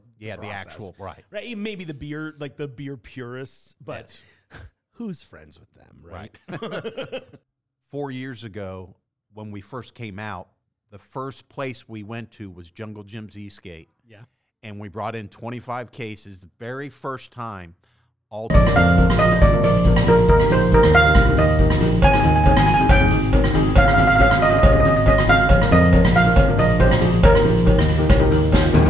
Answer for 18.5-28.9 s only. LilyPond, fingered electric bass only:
\new Staff \with { instrumentName = "Fingered electric bass" } { \clef bass \time 4/4 \key bes \dorian \tempo 4 = 138 bes,,16 r16 f,8. bes,,8. aes,,8 bes,,4 bes,,8 | ees,16 r16 bes,,8. ees,8. c,8 ees,4 bes,,8 | aes,,16 r16 ees,8. aes,,8. f,,8 aes,,4 aes,,8 | aes,,16 r16 aes,,8. aes,,8. c,8 aes,,4 aes,,8 |
bes,,16 r16 f,8. bes,,8. aes,,8 bes,,4 bes,,8 | ees,16 r16 bes,,8. ees,8. c,8 ees,4 ees,8 | }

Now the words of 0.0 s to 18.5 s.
Yeah, the process. actual- right. right. Maybe the beer, like the beer purists, but who's friends with them, right? Four years ago, when we first came out, the first place we went to was Jungle Jim's Eastgate. Yeah. and we brought in 25 cases. The very first time, all